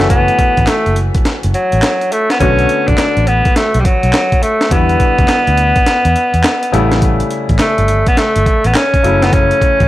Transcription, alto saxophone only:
0.10 0.70 B3 medium
0.68 0.97 A3 medium
1.54 2.14 F#3 medium
2.12 2.32 A3 medium
2.31 2.40 B3 medium
2.40 2.89 C#4 loud
2.88 3.29 D4 loud
3.27 3.58 B3 medium
3.56 3.82 A3 medium
3.80 3.87 G3 medium
3.85 4.44 F#3 medium
4.43 4.71 A3 medium
4.72 7.30 B3 loud
7.61 8.10 A3 medium
8.08 8.20 B3 medium
8.18 8.67 A3 loud
8.66 8.77 B3 medium
8.76 9.25 C#4 loud
9.23 9.35 B3 medium
9.33 9.87 C#4 loud

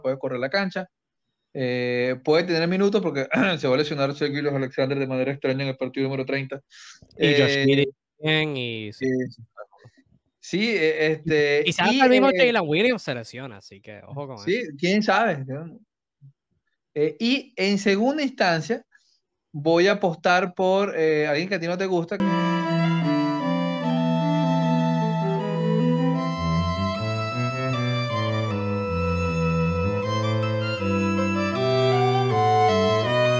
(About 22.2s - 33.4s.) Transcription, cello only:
22.27 22.65 F3 medium
22.66 23.05 E3 medium
23.04 23.43 D3 medium
23.43 23.82 F3 soft
23.83 25.37 E3 medium
25.40 26.17 E3 medium
26.18 26.26 E3 medium
26.38 26.58 E2 medium
26.57 26.76 F2 medium
26.76 26.84 G2 medium
26.95 27.34 A2 medium
27.34 27.53 B2 medium
27.54 27.73 C3 medium
27.73 28.11 B2 medium
28.12 28.52 A2 medium
28.51 28.88 G#2 medium
28.89 29.29 F2 medium
29.28 29.68 E2 medium
29.66 29.87 F2 medium
29.85 30.04 G#2 medium
30.05 30.79 A2 medium
30.80 31.53 G2 medium
31.55 32.32 B2 medium
32.31 32.70 A2 medium
32.69 32.89 G2 medium
32.88 33.08 A2 medium
33.06 33.40 B2 medium

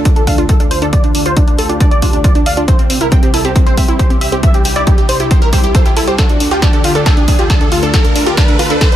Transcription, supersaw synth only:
0.05 0.13 D4 medium
0.16 0.24 A4 medium
0.27 0.35 D4 medium
0.38 0.46 D4 medium
0.49 0.57 A4 medium
0.60 0.68 D4 medium
0.71 0.79 C5 medium
0.82 0.90 D4 medium
0.93 1.01 D5 loud
1.04 1.12 D4 medium
1.15 1.23 D4 medium
1.26 1.34 C5 medium
1.37 1.45 D4 medium
1.48 1.56 D4 medium
1.59 1.67 A4 medium
1.69 1.78 D4 medium
1.80 1.89 D4 medium
1.91 2.00 D5 medium
2.02 2.10 D4 medium
2.13 2.21 D4 medium
2.24 2.32 D5 medium
2.35 2.43 D4 medium
2.46 2.54 F5 medium
2.57 2.65 D4 medium
2.68 2.76 C5 loud
2.79 2.87 C4 medium
2.90 2.98 C4 medium
3.01 3.09 A#4 medium
3.12 3.20 C4 medium
3.23 3.31 C4 medium
3.34 3.42 A4 medium
3.45 3.53 C4 medium
3.56 3.64 C4 medium
3.66 3.75 C5 loud
3.77 3.86 C4 medium
3.88 3.97 C4 medium
3.99 4.08 C5 medium
4.10 4.18 C4 medium
4.21 4.29 E5 medium
4.32 4.40 C4 medium
4.43 4.51 E5 loud
4.54 4.62 G4 medium
4.65 4.73 G4 medium
4.76 4.84 D5 medium
4.87 4.95 G4 medium
4.98 5.06 G4 medium
5.09 5.17 C5 medium
5.20 5.28 G4 medium
5.31 5.39 G4 medium
5.42 5.50 A#4 loud
5.53 5.61 G4 medium
5.64 5.72 G4 medium
5.75 5.83 A4 medium
5.86 5.94 G4 medium
5.97 6.05 A4 medium
6.08 6.16 G4 medium
6.19 6.27 A4 medium
6.30 6.38 D4 medium
6.41 6.49 D4 medium
6.52 6.60 G4 medium
6.62 6.71 D4 medium
6.73 6.81 D4 medium
6.84 6.92 F4 medium
6.95 7.03 D4 medium
7.06 7.14 A4 medium
7.17 7.25 D4 medium
7.28 7.36 D4 medium
7.39 7.47 G4 medium
7.50 7.58 D4 medium
7.61 7.69 D4 medium
7.72 7.80 F4 medium
7.83 7.91 D4 medium
7.94 8.02 A4 loud
8.04 8.13 D4 medium
8.15 8.24 D4 medium
8.26 8.35 G4 medium
8.37 8.46 D4 medium
8.48 8.56 D4 medium
8.59 8.67 F4 medium
8.70 8.78 D4 medium
8.81 8.89 A4 loud
8.92 8.96 D4 medium

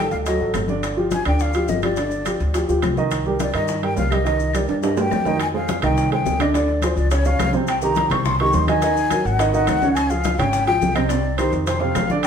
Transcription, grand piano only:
0.00 0.21 G3 medium
0.00 0.21 G4 medium
0.00 0.21 A4 medium
0.26 0.38 F#3 medium
0.26 0.38 F#4 medium
0.26 0.38 A4 medium
0.40 0.63 F#3 medium
0.40 0.64 F#4 medium
0.40 0.64 A4 medium
0.69 0.92 D3 medium
0.69 0.92 D4 medium
0.69 0.93 D5 medium
0.97 1.21 F3 medium
0.97 1.21 F4 medium
0.97 1.21 G4 medium
1.26 1.49 D3 medium
1.26 1.49 D4 medium
1.26 1.49 D5 medium
1.55 1.78 F3 medium
1.55 1.78 F4 medium
1.55 1.78 G4 medium
1.83 1.95 F3 medium
1.83 1.95 F4 medium
1.83 1.95 G4 medium
1.98 2.21 D3 medium
1.98 2.21 D4 medium
1.98 2.21 D5 medium
2.26 2.50 F3 medium
2.26 2.49 F4 medium
2.26 2.50 G4 medium
2.55 2.66 F3 medium
2.55 2.66 F4 medium
2.55 2.66 G4 medium
2.68 2.92 F3 medium
2.68 2.92 F4 medium
2.68 2.92 G4 medium
2.98 3.21 D#3 medium
2.98 3.21 D#4 medium
2.98 3.21 D#5 medium
3.26 3.50 G3 medium
3.26 3.50 G4 medium
3.26 3.50 A#4 medium
3.54 3.78 D#3 medium
3.54 3.78 D#4 medium
3.54 3.78 D#5 medium
3.82 4.06 G3 medium
3.82 4.06 G4 medium
3.82 4.06 A#4 medium
4.11 4.23 G3 medium
4.11 4.23 G4 medium
4.11 4.23 A#4 medium
4.24 4.48 D#3 medium
4.24 4.48 D#4 medium
4.24 4.49 D#5 medium
4.54 4.78 G3 medium
4.54 4.78 G4 medium
4.54 4.78 A#4 medium
4.82 4.94 G3 medium
4.82 4.95 G4 medium
4.82 4.95 A#4 medium
4.97 5.21 G3 medium
4.97 5.21 G4 medium
4.97 5.21 A#4 medium
5.26 5.37 D#3 medium
5.26 5.38 D#4 medium
5.26 5.38 D#5 medium
5.54 5.77 G#3 medium
5.54 5.78 G#4 medium
5.54 5.78 C5 medium
5.83 6.06 D#3 medium
5.83 6.07 D#4 medium
5.83 6.07 D#5 medium
6.12 6.35 G#3 medium
6.12 6.35 G#4 medium
6.12 6.36 C5 medium
6.40 6.52 D3 medium
6.40 6.52 D4 medium
6.40 6.52 D5 medium
6.54 6.78 D3 medium
6.54 6.78 D4 medium
6.54 6.78 D5 medium
6.83 7.07 F3 medium
6.83 7.07 F4 medium
6.83 7.07 G#4 medium
7.11 7.23 C#3 medium
7.11 7.23 C#4 medium
7.11 7.24 C#5 medium
7.26 7.49 C#3 medium
7.26 7.49 C#4 medium
7.26 7.49 C#5 medium
7.53 7.77 C3 medium
7.53 7.78 C4 medium
7.53 7.78 C5 medium
7.82 8.06 D#3 medium
7.82 8.06 D#4 medium
7.82 8.06 G4 medium
8.12 8.35 C3 medium
8.12 8.35 C4 medium
8.12 8.35 C5 medium
8.41 8.63 D#3 medium
8.41 8.64 D#4 medium
8.41 8.64 G4 medium
8.68 8.80 D#3 medium
8.68 8.80 D#4 medium
8.68 8.80 D#5 medium
8.83 9.06 D#3 medium
8.83 9.07 D#4 medium
8.83 9.07 D#5 medium
9.12 9.35 F#3 medium
9.12 9.35 F#4 medium
9.12 9.35 A#4 medium
9.39 9.51 D#3 medium
9.39 9.51 D#4 medium
9.39 9.51 D#5 medium
9.54 9.77 D#3 medium
9.54 9.77 D#4 medium
9.54 9.78 D#5 medium
9.82 10.05 C#3 medium
9.82 10.06 C#4 medium
9.82 10.06 C#5 medium
10.10 10.34 F3 medium
10.10 10.34 F4 medium
10.10 10.34 G#4 medium
10.39 10.62 C#3 medium
10.39 10.62 C#4 medium
10.39 10.63 C#5 medium
10.67 10.91 F3 medium
10.67 10.91 F4 medium
10.67 10.91 G#4 medium
10.95 11.07 C3 medium
10.95 11.07 C4 medium
10.95 11.08 C5 medium
11.10 11.34 C3 medium
11.10 11.34 C4 medium
11.10 11.34 C5 medium
11.38 11.62 D#3 medium
11.38 11.62 D#4 medium
11.38 11.62 G4 medium
11.67 11.79 C3 medium
11.67 11.79 C4 medium
11.67 11.79 C5 medium
11.81 12.04 C3 medium
11.81 12.05 C4 medium
11.81 12.05 C5 medium
12.11 12.26 D3 medium
12.11 12.26 D4 medium
12.11 12.26 D5 medium

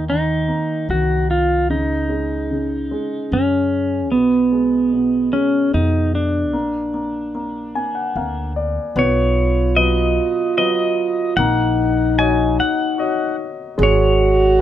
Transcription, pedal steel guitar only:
0.10 0.90 D#4 medium
0.91 1.30 F#4 medium
1.31 1.70 F4 medium
1.71 3.37 D#4 medium
3.33 4.09 C#4 medium
4.12 5.36 B3 medium
5.33 5.74 C#4 medium
5.74 6.15 D#4 medium
6.15 8.52 D4 medium
8.99 9.80 C#5 medium
9.77 10.57 D#5 medium
10.58 11.36 D#5 medium
11.37 12.18 F#5 medium
12.19 12.60 G#5 loud
12.60 13.35 F#5 medium
13.83 14.61 C#5 medium

